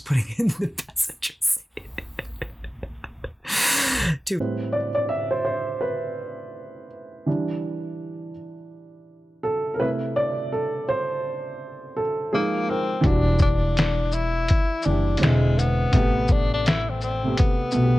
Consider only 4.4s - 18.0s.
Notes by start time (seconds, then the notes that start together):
Already playing: A2 B4
4.40 G3 C4
4.73 D5
4.95 D5
5.09 E5
5.31 C5
5.45 C5
5.81 B4
7.26 E3 G3 D4
9.43 A4
9.74 A#4
9.79 C3 A3 E4 B4
10.16 D5
10.52 A4
10.89 C5
11.96 A4
12.33 F3 G#3 A#3 D#4 G#4
12.69 C4 A#4
13.01 E1 E3 G3 D4, kick, closed hi-hat
13.06 D4 F#4
13.39 D4, kick, shaker
13.77 finger snap, snare, closed hi-hat
14.12 E4, shaker
14.48 kick, closed hi-hat
14.82 F#1 E3 D4, shaker
14.87 G3 D4 G4
15.17 D3 G#3 C4, closed hi-hat
15.22 E1 G#3 E4, finger snap, snare
15.59 B3, closed hi-hat, shaker
15.92 A1 C3 A3 B3, kick, closed hi-hat
15.96 G4
16.28 D4, kick, shaker
16.54 D4
16.66 E4, finger snap, snare, closed hi-hat
16.90 C4
17.01 C4, shaker
17.23 C3 A3 B3
17.28 G4
17.38 B3, kick, closed hi-hat
17.71 B1 B2 A3 B3, shaker
17.77 F#4
17.83 G4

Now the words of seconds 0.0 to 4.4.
putting it in the passenger seat. Too